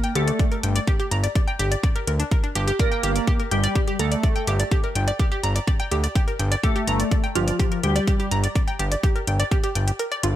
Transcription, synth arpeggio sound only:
0.04 G5
0.15 G4
0.28 D5
0.39 D5
0.52 A#4
0.63 G5
0.76 D5
0.87 G4
1.00 G4
1.11 A#5
1.24 D5
1.35 D5
1.48 G5
1.59 G4
1.72 D5
1.83 D5
1.96 A#4
2.07 A#4
2.20 D4
2.31 A#4
2.44 D4
2.55 G4
2.68 G4
2.79 D5
2.92 G5
3.03 G4
3.16 D5
3.27 G4
3.40 A#4
3.51 G5
3.64 D5
3.75 G4
3.88 G4
3.99 A#5
4.12 D5
4.23 D5
4.36 G5
4.47 G4
4.60 D5
4.71 G4
4.84 A#4
4.96 G5
5.08 D5
5.19 G4
5.32 G4
5.44 A#5
5.56 D5
5.67 D5
5.80 G5
5.91 G4
6.04 D5
6.15 G4
6.28 A#4
6.39 G5
6.52 D5
6.63 G4
6.76 G4
6.87 A#5
7.00 D5
7.11 D5
7.24 G5
7.35 G4
7.48 D5
7.59 G4
7.72 A#4
7.83 G5
7.96 D5
8.07 G4
8.20 G4
8.31 A#5
8.44 D5
8.55 D5
8.68 G5
8.79 G4
8.92 D5
9.03 G4
9.16 A#4
9.27 G5
9.40 D5
9.51 G4
9.64 G4
9.75 G5
9.88 G4
9.99 A#4
10.12 D5
10.23 F4

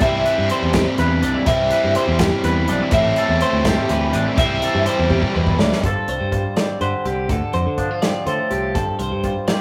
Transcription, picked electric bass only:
0.01 C2
0.38 G2
0.62 E2
0.99 E2
1.23 C2
1.47 C2
1.84 G2
2.08 E2
2.43 E2
2.68 B1
2.92 A1
3.29 E2
3.53 D2
3.89 D2
4.13 A1
4.38 C2
4.75 G2
4.99 E2
5.36 E2
5.60 D2
5.83 G1
6.09 C2
6.21 G2
6.81 G2
7.05 C2
7.29 D2
7.54 F2
7.66 D3
8.26 D3
8.51 C2
8.75 G1
8.99 C2
9.12 G2

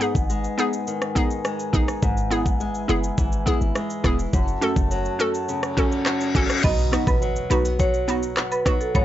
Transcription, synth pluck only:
0.00 B3 D#4 G#4
0.58 B3 D#4 G#4
1.15 B3 D#4 G#4
1.73 B3 D#4 G#4
2.31 B3 E4 G#4
2.88 B3 E4 G#4
3.46 B3 E4 G#4
4.04 B3 E4 G#4
4.61 C#4 F#4 A4
5.19 C#4 F#4 A4
5.77 C#4 F#4 A4
6.35 C#4 F#4 A4
6.92 B3 D#4 F#4
7.50 B3 D#4 F#4
8.08 B3 D#4 F#4
8.65 B3 D#4 F#4

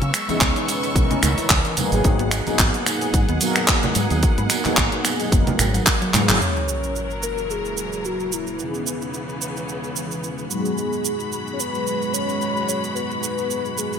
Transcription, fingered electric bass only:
0.02 C#3
0.29 muted fingered electric bass stroke
0.41 C#2
0.96 B1
1.23 C#2
1.50 C#2
1.78 muted fingered electric bass stroke
1.92 G#1
2.05 G#1
2.47 muted fingered electric bass stroke
2.59 G#1
3.14 G#2
3.29 D#2
3.96 G#2
4.11 D#2
4.23 muted fingered electric bass stroke
4.38 G#2
4.65 muted fingered electric bass stroke
4.77 G#1
5.32 F#1
5.59 G#1
6.14 G#2
6.29 G#1

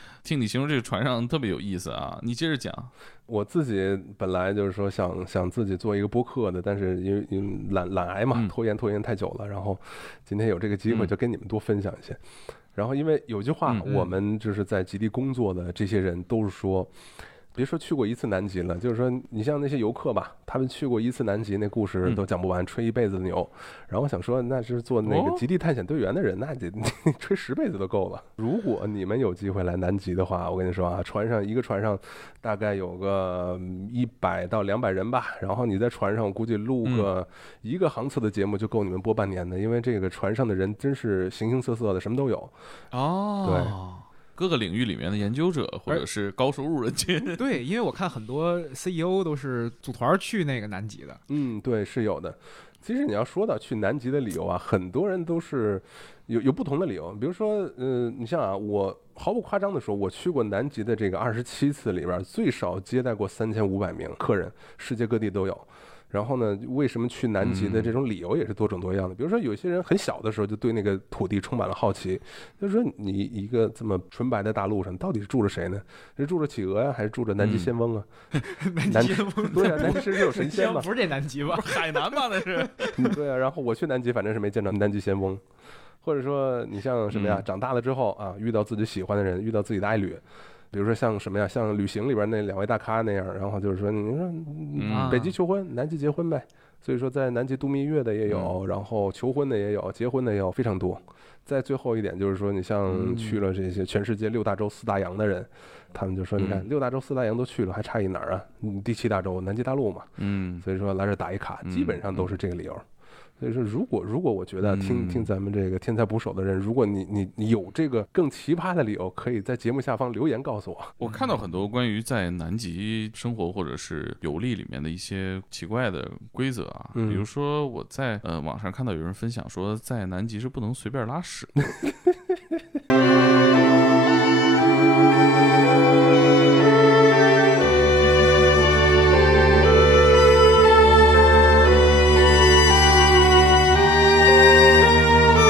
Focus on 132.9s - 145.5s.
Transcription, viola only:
Already playing: G4
133.02 F#4
133.54 E4
135.63 E4
136.62 A4
137.12 G4
137.62 F#4
138.64 F#4
139.14 G4
139.64 A4
141.67 F#4
142.71 F#4
143.75 G4
144.82 A#4
145.35 A4

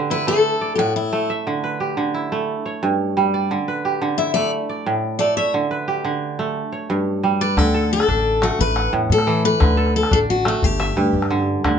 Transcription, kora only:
Already playing: D3 A3 G4 B4 D5
0.10 E4
0.27 A3
0.61 D5
0.78 A2
1.13 A3
1.30 E5
1.47 D3
1.64 B4
1.80 G4
1.97 D3
2.14 E4
2.32 A3
2.66 C#5
2.83 G2
3.17 G3
3.34 D5
3.51 D3
3.68 B4
3.85 G4
4.02 D3
4.19 E4
4.35 A3
4.69 D5
4.86 A2
5.20 A3
5.37 E5
5.54 D3
5.71 B4
5.88 G4
6.05 D3
6.39 A3
6.72 C#5
6.90 G2
7.23 G3
7.41 D5
7.57 D3
7.74 A4
8.08 D4
8.42 A3
8.76 F#5
8.93 A2
9.27 E3
9.60 D3
9.77 A4
10.11 D4
10.46 A3
10.80 E5
10.97 G2
11.30 D3
11.65 D3

